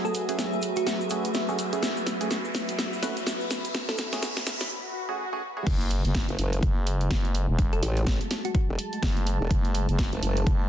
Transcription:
Already playing: F#3 A3 F#4 G#4 B4 E5, riser
0.05 A4, shaker
0.14 open hi-hat, shaker
0.29 A3 C#4 F#4 G#4, closed hi-hat, shaker
0.39 snare, closed hi-hat, shaker
0.53 shaker
0.62 open hi-hat, shaker
0.76 F#4, closed hi-hat, shaker
0.87 F#4, snare, closed hi-hat, shaker
1.01 shaker
1.10 A3 C#4 F#4 G#4, open hi-hat, shaker
1.25 closed hi-hat, shaker
1.34 snare, closed hi-hat, shaker
1.49 A3 C#4 F#4 G#4, shaker
1.59 open hi-hat, shaker
1.73 A3 C#4 F#4 G#4, closed hi-hat, shaker
1.83 snare, closed hi-hat, shaker
1.97 B5, shaker
2.07 snare, open hi-hat, shaker
2.21 A3 C#4 F#4 G#4, closed hi-hat, shaker
2.31 snare, closed hi-hat, shaker
2.45 shaker
2.55 snare, open hi-hat, shaker
2.68 closed hi-hat, shaker
2.79 snare, closed hi-hat, shaker
2.93 shaker
3.03 A3 C#4 F#4 B4, snare, open hi-hat, shaker
3.17 closed hi-hat, shaker
3.27 snare, closed hi-hat, shaker
3.40 shaker
3.51 snare, open hi-hat, shaker
3.65 closed hi-hat, shaker
3.75 snare, closed hi-hat, shaker
3.89 A4, snare, shaker
3.98 snare, open hi-hat, shaker
4.13 A3 C#4 F#4 G#4, snare, closed hi-hat, shaker
4.23 snare, closed hi-hat, shaker
4.37 snare, shaker
4.46 snare, open hi-hat, shaker
4.60 snare, closed hi-hat, shaker
4.71 swell
5.09 A3 C#4 F#4 G#4
5.33 A3 C#4 F#4 G#4
5.57 A3 C#4 F#4 G#4
5.67 F#1 F#3 G#3 A3, kick, closed hi-hat, crash, impact
5.81 closed hi-hat
5.91 open hi-hat
6.05 F#1, closed hi-hat
6.15 kick, snare, closed hi-hat
6.29 F#1, closed hi-hat
6.39 F#1, open hi-hat
6.53 closed hi-hat
6.59 F#1 A5, kick, closed hi-hat
6.87 open hi-hat
7.01 closed hi-hat
7.11 F#1, kick, snare, closed hi-hat
7.25 closed hi-hat
7.35 open hi-hat
7.49 E1
7.59 kick, closed hi-hat
7.73 A4, closed hi-hat
7.83 A1, open hi-hat
7.97 closed hi-hat
8.07 kick, snare, closed hi-hat
8.21 closed hi-hat
8.31 snare, open hi-hat
8.45 F#4, closed hi-hat
8.55 F#4, kick, closed hi-hat
8.69 E1
8.79 open hi-hat
8.93 closed hi-hat
9.03 F#1, kick, snare, closed hi-hat
9.17 closed hi-hat
9.27 open hi-hat
9.41 E1
9.51 F#1, kick, closed hi-hat
9.65 closed hi-hat
9.75 open hi-hat
9.89 F#1, closed hi-hat
9.99 kick, snare, closed hi-hat
10.13 F#1, closed hi-hat
10.23 F#1, open hi-hat
10.37 closed hi-hat
10.47 F#1, kick, closed hi-hat

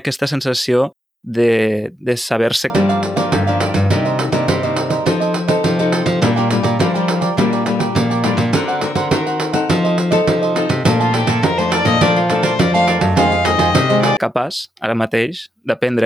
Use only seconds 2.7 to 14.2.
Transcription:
2.74 G2 F3 G3 A#3 D4 G4 A#4 D5 F5, pandeiro
2.89 A#4 D5 F5, pandeiro
3.03 muted cavaquinho stroke, pandeiro
3.16 F3 A#3 D4 A#4 D5 F5, pandeiro
3.32 G2 D3, pandeiro
3.47 F3 A#3 D4 A#4 D5 F5, pandeiro
3.60 G4 A#4 D5 F5, pandeiro
3.74 G2, pandeiro
3.90 C3 D#3 A#3 D4 D#4 A#4 C5 D#5, pandeiro
4.05 A#4 C5 D#5, pandeiro
4.19 muted cavaquinho stroke, pandeiro
4.32 C3 D#3 A#3 D4 A#4 C5 D#5, pandeiro
4.48 G2 C3 D#4 A#4 C5 D#5, pandeiro
4.63 D#3 A#3 D4 A#4 C5 D#5, pandeiro
4.76 pandeiro
4.90 A#4 C5 D#5, pandeiro
5.05 F3 C4 D#4 F4 A4 C5 D#5, pandeiro
5.20 A4 C5 D#5, pandeiro
5.34 muted cavaquinho stroke, pandeiro
5.48 C4 D#4 A4 C5 D#5, pandeiro
5.64 C3 F3, pandeiro
5.79 C4 D#4 A4 C5 D#5, pandeiro
5.92 F4 A4 C5 D#5, pandeiro
6.06 F3, pandeiro
6.21 A#2 G3 D4 F4 A#4 D5 G5, pandeiro
6.36 G3 D4 F4 A#4 D5 G5, pandeiro
6.50 G3 D4 F4, muted cavaquinho stroke, pandeiro
6.63 A#2 A#4 D5 G5, pandeiro
6.79 F3 G3 D4 F4 A#4 D5 G5, pandeiro
6.94 G3 D4 F4 A#4 D5 G5, pandeiro
7.08 pandeiro
7.21 A#4 D5 G5, pandeiro
7.37 A#2 G3 A#3 D4 F4 A#4 D5 G5, pandeiro
7.52 A#4 D5 G5, pandeiro
7.65 G3 D4 F4, muted cavaquinho stroke, pandeiro
7.79 A#4 D5 G5, pandeiro
7.95 A#2 F3, pandeiro
8.10 A#4 D5 G5, pandeiro
8.24 G3 D4 F4 A#4 D5 G5, pandeiro
8.37 A#2, pandeiro
8.53 D3 C4 D4 F#4 A#4 C5 F#5, pandeiro
8.68 A#4 C5 F#5, pandeiro
8.81 C4 F#4 A#4, muted cavaquinho stroke, pandeiro
8.95 D3 A#4 C5 F#5, pandeiro
9.11 D#3 C4 D4 F#4 A#4 C5 F#5, pandeiro
9.26 A#4 C5 F#5, pandeiro
9.40 pandeiro
9.53 C4 D#4 A4 A#4 C5 F#5, pandeiro
9.69 F3 F4 A4 C5 D#5, pandeiro
9.84 A4 C5 D#5, pandeiro
9.98 muted cavaquinho stroke, pandeiro
10.11 C4 D#4 A4 C5 D#5, pandeiro
10.27 C3 F3, pandeiro
10.42 A4 C5 D#5, pandeiro
10.55 C4 D#4 F4 A4 C5 D#5, pandeiro
10.69 C3, pandeiro
10.85 A#2 F3 A3 D4 A#4 D5 F5 A5, pandeiro
11.00 F4 D5 F5 A5, pandeiro
11.13 F3 A3 D4 G4 A#4 D5 F5 A5, pandeiro
11.27 A#2 A4 A#4 D5 F5 A5, pandeiro
11.42 F2 F3 A#4, pandeiro
11.57 F3 A3 D4 C5 D5 F5 A5, pandeiro
11.71 A#4 D5 F5 A5, pandeiro
11.85 A#2 F3 A3 D4 D#5, pandeiro
12.01 A#2 F3 A3 D4 A#4 D5 F5 A5, pandeiro
12.16 F4, pandeiro
12.29 F3 A3 D4 A4 A#4 D5 F5 A5, pandeiro
12.42 A#4 C5 D5 F5 A5, pandeiro
12.59 F2 F3 D5, pandeiro
12.74 F3 A3 D4 D5 F5 A5, pandeiro
12.87 A#4 D5 F5 A5, pandeiro
13.01 F#2 D5 F5 A5, pandeiro
13.16 F2 D#3 G#3 C4 F4 G#4 C5 D#5 F5, pandeiro
13.31 G#4 C5 D#5, pandeiro
13.45 D#3 G#3 C4 F4 G#4 C5 D#5, pandeiro
13.58 F2 F4 G#4 C5 D#5, pandeiro
13.75 C3, pandeiro
13.89 D#3 G#3 C4 G#4 C5 D#5, pandeiro
14.02 F4 G#4 C5 D5 D#5, pandeiro

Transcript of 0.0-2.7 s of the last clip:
aquesta sensació de, de saber-se